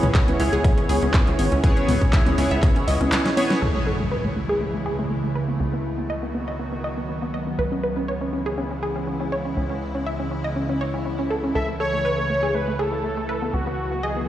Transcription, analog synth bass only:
0.03 0.12 C#2 medium
0.28 0.37 C#2 medium
0.40 0.50 C#2 loud
0.53 0.62 C#2 medium
0.89 0.99 C#2 loud
1.02 1.11 C#2 medium
1.27 1.36 C#2 medium
1.39 1.49 G#1 loud
1.52 1.61 C#2 medium
1.88 1.99 C#2 medium
2.01 2.11 C#2 medium
2.26 2.35 C#2 medium
2.38 2.48 C#2 loud
2.51 2.60 C#2 medium
2.88 2.98 C#2 loud
3.01 3.10 C#2 medium
3.62 5.58 C#2 medium
5.60 7.56 C#2 medium
7.59 9.55 C#2 medium
9.57 11.53 C#2 medium
11.55 13.51 C#2 medium
13.54 14.28 C#2 medium

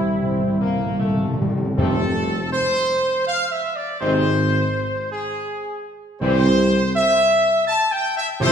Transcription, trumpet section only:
0.00 0.95 E4 loud
1.78 2.49 A4 loud
2.53 3.23 C5 loud
3.27 3.50 F5 loud
3.52 3.76 E5 loud
3.76 4.01 D5 loud
4.01 5.08 C5 loud
5.12 5.81 G#4 loud
6.22 6.91 C5 loud
6.95 7.64 E5 loud
7.67 7.90 A5 loud
7.92 8.17 G5 loud
8.17 8.28 E5 loud
8.41 8.52 C5 loud

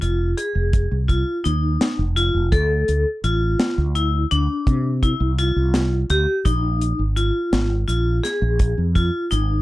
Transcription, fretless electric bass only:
0.02 0.33 F1 medium
0.55 0.86 F1 medium
0.91 1.22 C2 medium
1.45 1.76 D#2 medium
1.99 2.29 F1 medium
2.34 2.50 F1 medium
2.52 2.83 D2 medium
2.88 3.04 D2 medium
3.24 3.54 A1 medium
3.78 4.24 D2 medium
4.32 4.47 D2 medium
4.67 5.13 C3 medium
5.20 5.51 C2 medium
5.56 6.02 C2 medium
6.10 6.25 D2 medium
6.45 6.92 A#1 medium
6.99 7.30 G#1 medium
7.52 7.83 G#1 medium
7.88 8.19 A#1 medium
8.42 8.73 A#1 medium
8.78 9.09 F2 medium
9.32 9.61 G#1 medium

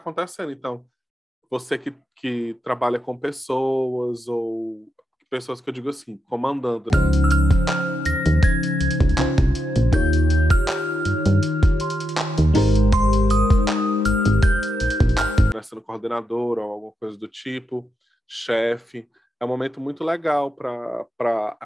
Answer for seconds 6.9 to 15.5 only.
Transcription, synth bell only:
6.94 7.25 F6 loud
7.24 7.30 E6 medium
7.31 8.08 F6 loud
8.06 8.44 A#6 loud
8.44 9.98 G#6 loud
9.94 10.53 G6 loud
10.51 11.97 F6 medium
12.93 13.32 C6 loud
13.31 14.08 D#6 medium
14.05 14.44 F6 medium
14.43 15.20 G6 loud
15.18 15.52 F6 loud

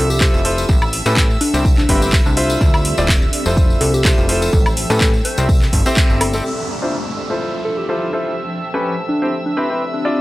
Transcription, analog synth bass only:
0.00 0.30 C2 medium
0.34 0.66 F1 medium
0.69 1.02 A1 loud
1.06 1.38 A2 medium
1.54 1.86 C2 loud
1.89 2.22 G1 medium
2.26 2.58 C2 medium
2.61 2.94 D2 loud
2.98 3.30 D1 medium
3.46 3.78 F1 loud
3.81 4.14 C2 medium
4.18 4.50 F1 medium
4.53 4.86 A1 medium
4.90 5.22 A2 medium
5.38 5.70 C2 loud
5.73 5.84 G1 loud
6.10 6.42 G1 medium

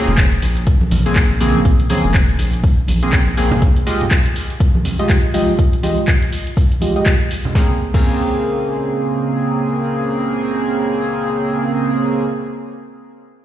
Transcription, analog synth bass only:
0.07 0.39 F1 loud
0.42 0.77 A#1 medium
0.91 1.26 A#1 medium
1.30 1.62 A#1 medium
1.65 1.77 A#1 loud
2.04 2.36 F1 loud
2.39 2.74 A#1 medium
2.88 3.23 A#1 medium
3.27 3.59 A#1 medium

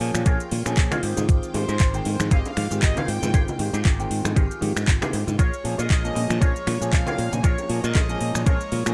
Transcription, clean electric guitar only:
0.26 0.59 F4 medium
0.26 0.59 G#4 medium
0.26 0.59 A#4 medium
0.26 0.59 C#5 loud
0.91 1.02 F4 loud
0.91 1.02 G#4 medium
0.91 1.03 A#4 medium
0.91 1.03 C#5 loud
1.03 1.45 D#4 loud
1.03 1.45 G4 medium
1.03 1.45 G#4 medium
1.03 1.46 C5 loud
1.54 muted clean electric guitar stroke soft
1.68 2.00 D#4 loud
1.68 2.00 G4 medium
1.68 2.00 G#4 medium
1.68 2.00 A#4 loud
2.31 2.64 D#4 medium
2.31 2.64 G4 medium
2.31 2.64 G#4 medium
2.31 2.65 C5 loud
2.97 3.15 D#4 medium
2.97 3.16 G4 medium
2.97 3.16 G#4 medium
2.97 3.16 C5 loud
3.33 3.48 D#4 loud
3.33 3.48 G4 loud
3.33 3.48 G#4 loud
3.33 3.49 C5 loud
3.59 muted clean electric guitar stroke soft
3.73 4.05 D#4 loud
3.73 4.05 G4 medium
3.73 4.05 G#4 medium
3.73 4.06 A#4 loud
4.36 4.69 D#4 medium
4.36 4.69 G4 medium
4.36 4.69 G#4 medium
4.36 4.70 A#4 loud
5.01 5.20 D#4 medium
5.01 5.20 G4 medium
5.01 5.21 G#4 medium
5.01 5.21 C5 loud
5.38 5.53 F4 loud
5.38 5.53 G#4 medium
5.38 5.53 A#4 loud
5.38 5.54 C#5 loud
5.64 muted clean electric guitar stroke soft
5.78 6.10 F4 medium
5.78 6.10 G#4 medium
5.78 6.10 A#4 medium
5.78 6.10 C#5 loud
6.41 6.74 F4 medium
6.41 6.74 G#4 medium
6.41 6.74 A#4 medium
6.41 6.75 C#5 loud
7.06 7.25 F4 medium
7.06 7.26 G#4 medium
7.06 7.26 A#4 medium
7.06 7.26 C#5 loud
7.43 7.58 F4 loud
7.43 7.58 G#4 loud
7.43 7.58 A#4 loud
7.43 7.59 C#5 loud
7.69 muted clean electric guitar stroke soft
7.83 8.15 F4 medium
7.83 8.15 G#4 medium
7.83 8.15 A#4 medium
7.83 8.16 C#5 loud
8.45 8.79 F4 medium
8.45 8.79 G#4 medium
8.45 8.79 A#4 medium
8.45 8.80 C#5 loud

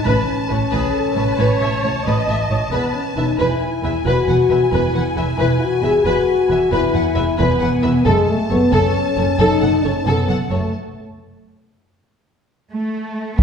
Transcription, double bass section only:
0.06 0.14 A1 soft
0.50 0.58 A1 soft
0.73 0.81 A1 soft
1.17 1.25 A1 soft
1.39 1.47 A1 soft
1.61 1.69 A1 soft
1.83 1.91 A1 soft
2.05 2.13 A1 soft
2.27 2.35 A1 soft
2.49 2.57 A1 soft
2.71 2.79 E1 soft
3.16 3.24 E1 soft
3.39 3.47 E1 soft
3.83 3.91 E1 soft
4.05 4.13 E1 soft
4.27 4.35 E1 soft
4.50 4.58 E1 soft
4.72 4.80 E1 soft
4.95 5.03 E1 soft
5.18 5.26 E1 soft
5.39 5.47 E1 soft
5.83 5.91 E1 soft
6.05 6.13 E1 soft
6.49 6.57 E1 soft
6.71 6.79 E1 soft
6.94 7.02 E1 soft
7.16 7.24 E1 soft
7.39 7.47 E1 medium
7.61 7.69 E1 soft
7.83 7.91 E1 soft
8.06 8.14 F#1 medium
8.50 8.58 F#1 soft
8.72 8.80 F#1 medium
9.16 9.24 F#1 soft
9.39 9.47 F#1 medium
9.62 9.70 F#1 soft
9.84 9.92 F#1 soft
10.06 10.14 F#1 medium
10.28 10.36 F#1 soft
10.51 10.59 F#1 soft
13.38 13.42 E2 soft

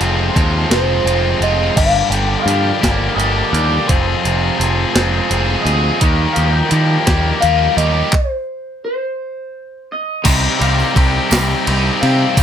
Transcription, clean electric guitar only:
0.00 0.69 C5 medium
0.70 1.44 C5 medium
1.42 1.76 D#5 medium
1.76 2.10 F5 medium
2.10 2.26 G5 medium
2.27 2.38 G5 medium
2.39 2.42 D#5 medium
2.39 3.15 F5 loud
3.15 3.50 D#5 medium
3.50 3.89 D5 medium
3.88 4.91 C5 medium
4.94 5.61 C5 medium
5.62 6.31 D#5 medium
6.33 6.52 F5 medium
6.52 6.68 G5 loud
6.69 7.37 G5 loud
7.40 7.76 F5 medium
7.77 8.14 D#5 medium
8.14 8.83 C5 medium
8.85 9.93 C5 loud
9.92 10.61 D#5 medium
10.62 10.94 F5 medium
10.96 11.98 G5 loud
12.01 12.43 F5 loud

